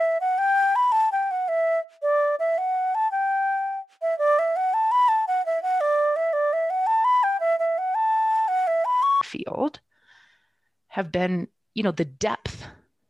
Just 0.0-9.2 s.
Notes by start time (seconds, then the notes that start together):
Already playing: E5
0.21 F#5
0.38 G5
0.76 B5
0.92 A5
1.12 G5
1.31 F#5
1.48 E5
2.02 D5
2.39 E5
2.58 F#5
2.95 A5
3.12 G5
4.02 E5
4.18 D5
4.39 E5
4.56 F#5
4.74 A5
4.92 B5
5.08 A5
5.28 F#5
5.46 E5
5.63 F#5
5.81 D5
6.16 E5
6.33 D5
6.53 E5
6.70 F#5
6.87 A5
7.04 B5
7.23 G5
7.40 E5
7.59 E5
7.78 F#5
7.95 A5
8.48 F#5
8.67 E5
8.85 B5
9.03 C#6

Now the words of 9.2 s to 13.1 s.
field have been you know the depth